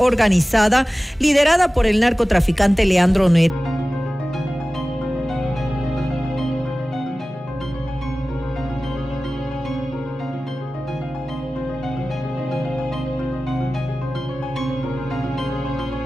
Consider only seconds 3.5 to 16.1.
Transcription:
Already playing: A#1 A#2 C#3 G#3 A#3 C#4 G#4 C#5
3.52 C5
3.65 C4 F5 A#5
3.79 G#3 F4
3.92 A#3 C5
4.05 G#4
4.19 A#1 C4 D#4 G#4 C5 D#5
4.33 D#3 F4 G#5
4.47 C5 F5
4.60 G#5
4.74 C4 D#5 C6
4.88 C5
5.01 C4 F4 C5
5.15 D#5
5.29 C3 C4 F#5
5.43 F#3 F4
5.56 G#3 D#5 G#5
5.70 G#4
5.83 C4 D#4 D#5
5.97 D#3 F4 G#5
6.10 C5 F5
6.24 G#5
6.38 C4 D#5 C6
6.52 C5
6.65 C4 F4 C5
6.79 D#5
6.92 C3 C4 F#5
7.06 F#3 F4
7.20 G#3 D#5 G#5
7.34 G#4
7.47 A#1 C#4 G#4 C5 C#5
7.61 C#3 F4 C6
7.74 C5 C#5
7.88 G#5
8.01 C4 C5 C#6
8.15 C5
8.29 F4 A#4
8.42 C5
8.56 A#2 C4 F5 A#5
8.70 G#3 F4
8.82 A#3 C5 C6
8.96 G#4
9.10 C#4 C5
9.24 C#3 F4 C6
9.38 C5 C#5
9.51 G#5
9.65 C4 C5 C#6
9.79 C5
9.92 F4 A#4
10.06 C5
10.19 C4 F5 A#5
10.33 G#3 F4
10.47 A#3 C5 C6
10.61 G#4
10.74 A#1 C4 D#4 G#4 C5 D#5
10.87 D#3 F4 G#5
11.01 C5 F5
11.15 G#5
11.28 C4 D#5 C6
11.42 C5
11.56 C4 F4 C5
11.69 D#5
11.83 C3 C4 F#5
11.96 F#3 F4
12.10 G#3 D#5 G#5
12.24 G#4
12.37 C4 D#4 D#5
12.51 D#3 F4 G#5
12.65 C5 F5
12.78 G#5
12.92 C4 D#5 C6
13.06 C5
13.19 C4 F4 C5
13.33 D#5
13.47 C3 C4 F#5
13.60 F#3 F4
13.74 G#3 D#5 G#5
13.88 G#4
14.01 A#1 C#4 G#4 C5 C#5
14.15 C#3 F4 C6
14.29 C5 C#5
14.42 G#5
14.56 C4 C5 C#6
14.70 C5
14.83 F4 A#4
14.97 C5
15.10 A#2 C4 F5 A#5
15.24 G#3 F4
15.38 A#3 C5 C6
15.52 G#4
15.65 C#4 C5
15.78 C#3 F4 C6
15.92 C5 C#5

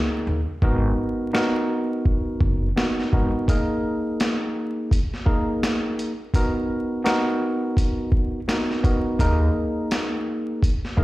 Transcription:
Already playing: A#3 D#4 G#4 A#4
0.27 D#2
0.62 G#1 B3 D#4 F#4 A#4, kick
1.33 B3 D#4 F#4 A#4, snare
2.05 kick
2.41 F#1, kick
2.76 B3 D#4 F#4 A#4, snare
2.99 snare
3.13 G#1 B3 D#4 F#4 A#4, kick
3.48 A#3 D#4 G#4 A#4, kick, closed hi-hat
4.20 snare, closed hi-hat
4.91 kick, closed hi-hat
5.14 snare
5.26 A#3 D#4 G#4 A#4, kick
5.63 snare, closed hi-hat
5.99 closed hi-hat
6.34 B3 D#4 F#4 A#4, kick, closed hi-hat
7.04 B3 D#4 F#4 A#4, snare, closed hi-hat
7.77 kick, closed hi-hat
8.12 kick
8.48 B3 D#4 F#4 A#4, snare, closed hi-hat
8.71 snare
8.84 B3 D#4 F#4 A#4, kick, closed hi-hat
9.19 D#2 A#3 D#4 G#4 A#4, kick, closed hi-hat
9.91 snare, closed hi-hat
10.62 kick, closed hi-hat
10.85 snare
10.97 C#2 A#3 D#4 G#4 A#4, kick

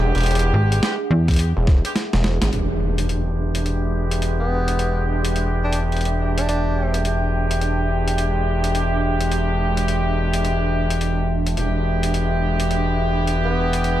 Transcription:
Already playing: G#3 B3 D4 G4 G#4 E5 F#5
0.00 E1
0.15 E1, closed hi-hat
0.18 closed hi-hat
0.21 closed hi-hat
0.23 closed hi-hat
0.26 closed hi-hat
0.31 closed hi-hat
0.35 closed hi-hat
0.39 closed hi-hat
0.54 G#1
0.72 closed hi-hat
0.82 G#3 B3 D4 G4, snare, closed hi-hat
1.11 E2
1.28 kick, snare, closed hi-hat
1.31 closed hi-hat
1.34 closed hi-hat
1.36 closed hi-hat
1.39 closed hi-hat
1.57 E1
1.67 kick, snare
1.85 G#3 B3 D4 G4, closed hi-hat
1.96 snare, closed hi-hat
2.13 E1, snare
2.24 snare
2.42 G#1, snare, closed hi-hat
2.51 E1 G#3 B3 D4 G4, closed hi-hat, impact
2.71 G#3 E5
2.98 closed hi-hat
3.09 closed hi-hat
3.31 G5
3.55 closed hi-hat
3.66 closed hi-hat
4.11 closed hi-hat
4.22 closed hi-hat
4.39 B3
4.68 closed hi-hat
4.79 closed hi-hat
5.25 closed hi-hat
5.36 closed hi-hat
5.64 D4
5.73 closed hi-hat
5.92 closed hi-hat
5.97 closed hi-hat
6.01 closed hi-hat
6.05 closed hi-hat
6.38 D4, closed hi-hat
6.49 D4, closed hi-hat
6.94 closed hi-hat
7.05 G#3 B3 D4 G4, closed hi-hat
7.51 closed hi-hat
7.61 closed hi-hat
8.08 closed hi-hat
8.18 closed hi-hat
8.64 closed hi-hat
8.75 closed hi-hat
9.21 closed hi-hat
9.32 closed hi-hat
9.77 closed hi-hat
9.88 closed hi-hat
10.34 closed hi-hat
10.45 closed hi-hat
10.90 closed hi-hat
11.01 closed hi-hat
11.47 closed hi-hat
11.57 E1 G#3 B3 D4 G4, closed hi-hat
12.03 closed hi-hat
12.14 closed hi-hat
12.37 B5
12.60 closed hi-hat
12.71 closed hi-hat
13.27 closed hi-hat
13.45 B3
13.73 closed hi-hat
13.84 closed hi-hat

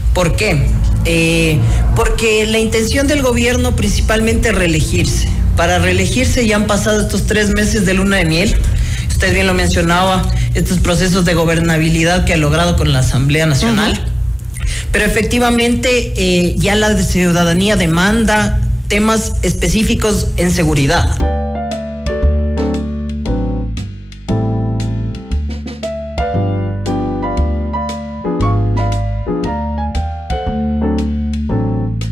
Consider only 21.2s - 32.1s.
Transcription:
Already playing: F5
21.20 D2 B4 D5 G5, ride
21.55 F5
21.71 E5, cross-stick, hi-hat pedal, ride
22.06 F#4 A4 D5, kick, ride
22.22 D2
22.57 F#3 C4 D4 A4, snare, ride
22.74 hi-hat pedal, ride
23.09 ride
23.25 A1 F#3 C4 D4 B4, ride
23.77 G1, cross-stick, hi-hat pedal, ride
24.12 ride
24.28 A1 G3 C4 E4 A4, ride
24.80 hi-hat pedal, ride
25.14 muted upright bass stroke, ride
25.31 D2, ride
25.49 snare
25.66 snare
25.83 E5, cross-stick, hi-hat pedal, ride
26.18 B4 D5 F5, kick, ride
26.34 G1 F3 B3 D4 G4
26.86 F3 B3 D4 G4 G5, hi-hat pedal, ride
27.22 D5 F5 B5
27.37 D2, ride
27.73 D5 F5 B5
27.89 cross-stick, hi-hat pedal, ride
28.24 F3 B3 D4 G#4, muted upright bass stroke
28.39 G#1 C#6, ride
28.44 F5
28.76 D5 F5 B5, snare
28.92 hi-hat pedal, ride
29.26 F3 B3 D4 G#4, muted upright bass stroke
29.43 D2 F5 A#5, ride
29.47 D5
29.78 G#5
29.94 D#2 G5, cross-stick, hi-hat pedal, ride
30.30 A4 C5 F#5, kick, ride
30.46 D2
30.81 F#3 C4 D4 A4
30.98 hi-hat pedal, ride
31.33 ride
31.49 A1 F#3 C4 D4 A4
32.01 cross-stick, hi-hat pedal, ride

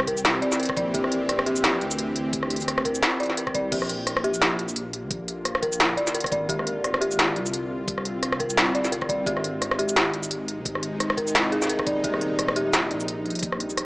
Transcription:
Already playing: C2 E3 C4 G4
0.07 A#4, kick, closed hi-hat
0.17 shaker
0.25 snare, closed hi-hat
0.42 D5, closed hi-hat
0.52 snare, shaker
0.60 A#4, closed hi-hat
0.63 closed hi-hat
0.65 kick, closed hi-hat
0.69 cross-stick
0.77 A#1 D5, kick, closed hi-hat
0.94 G4, kick, closed hi-hat
1.04 cross-stick
1.12 closed hi-hat
1.29 cross-stick, closed hi-hat
1.39 cross-stick
1.46 G4, closed hi-hat
1.56 shaker
1.63 G4, snare, closed hi-hat
1.81 D2, closed hi-hat
1.91 shaker
1.99 closed hi-hat
2.16 closed hi-hat
2.33 kick, closed hi-hat
2.43 cross-stick
2.50 closed hi-hat
2.56 closed hi-hat, shaker
2.62 closed hi-hat
2.68 cross-stick, closed hi-hat
2.78 cross-stick
2.85 A#4, kick, closed hi-hat
2.95 shaker
3.03 snare, closed hi-hat
3.20 D5, closed hi-hat
3.23 closed hi-hat
3.26 snare, closed hi-hat
3.37 A#4, closed hi-hat
3.47 kick, cross-stick
3.54 C2 D5, kick, closed hi-hat
3.64 C2
3.72 A#1 D3 A#3 F4 G4, kick, closed hi-hat, crash
3.82 cross-stick
3.89 closed hi-hat
4.07 cross-stick, closed hi-hat
4.17 cross-stick
4.24 G4, closed hi-hat
4.34 shaker
4.41 G4, snare, closed hi-hat
4.59 A#1, closed hi-hat
4.69 shaker
4.76 closed hi-hat
4.93 closed hi-hat
5.03 D2
5.11 A#1, kick, closed hi-hat
5.28 closed hi-hat
5.45 cross-stick, closed hi-hat
5.55 cross-stick
5.62 A#4, kick, closed hi-hat
5.72 shaker
5.80 snare, closed hi-hat
5.97 D5, closed hi-hat
6.07 snare, shaker
6.14 A#4, closed hi-hat
6.20 kick, cross-stick, closed hi-hat
6.26 closed hi-hat
6.32 G#1 D5, kick, closed hi-hat
6.49 C4 G4, kick, closed hi-hat
6.59 cross-stick
6.67 closed hi-hat
6.84 cross-stick, closed hi-hat
6.94 cross-stick
7.01 G4, closed hi-hat
7.11 shaker
7.19 G4, snare, closed hi-hat
7.36 C2, closed hi-hat
7.46 shaker
7.54 closed hi-hat
7.88 kick, closed hi-hat
7.98 cross-stick
8.05 closed hi-hat
8.23 cross-stick, closed hi-hat
8.32 cross-stick
8.40 A#4, kick, closed hi-hat
8.50 shaker
8.57 C2, snare, closed hi-hat
8.75 D5, closed hi-hat
8.85 snare, shaker
8.92 A#4, closed hi-hat
9.01 kick, cross-stick
9.09 D5, kick, closed hi-hat
9.26 G#1 C3 G#3 D#4 G4, kick, closed hi-hat
9.37 cross-stick
9.44 closed hi-hat
9.62 cross-stick, closed hi-hat
9.71 cross-stick
9.79 G4, closed hi-hat
9.89 shaker
9.96 G4, snare, closed hi-hat
10.13 G#1, closed hi-hat
10.23 shaker
10.31 closed hi-hat
10.48 closed hi-hat
10.58 C2
10.65 G#1, kick, closed hi-hat
10.75 cross-stick
10.83 closed hi-hat
11.00 cross-stick, closed hi-hat
11.10 cross-stick
11.17 A#4, kick, closed hi-hat
11.27 shaker
11.35 snare, closed hi-hat
11.52 G#4, closed hi-hat
11.62 snare, shaker
11.64 snare
11.67 A#4, snare, closed hi-hat
11.79 kick, cross-stick
11.87 D#1 D5, kick, closed hi-hat
12.04 G3 G4, kick, closed hi-hat
12.14 cross-stick
12.21 closed hi-hat
12.39 cross-stick, closed hi-hat
12.48 cross-stick
12.56 G4, closed hi-hat
12.73 G4, snare, closed hi-hat, shaker
12.91 A#1, closed hi-hat
13.00 shaker
13.08 closed hi-hat
13.26 closed hi-hat
13.30 closed hi-hat
13.35 closed hi-hat
13.39 kick, closed hi-hat
13.43 closed hi-hat
13.52 cross-stick
13.60 closed hi-hat
13.70 shaker
13.77 cross-stick, closed hi-hat

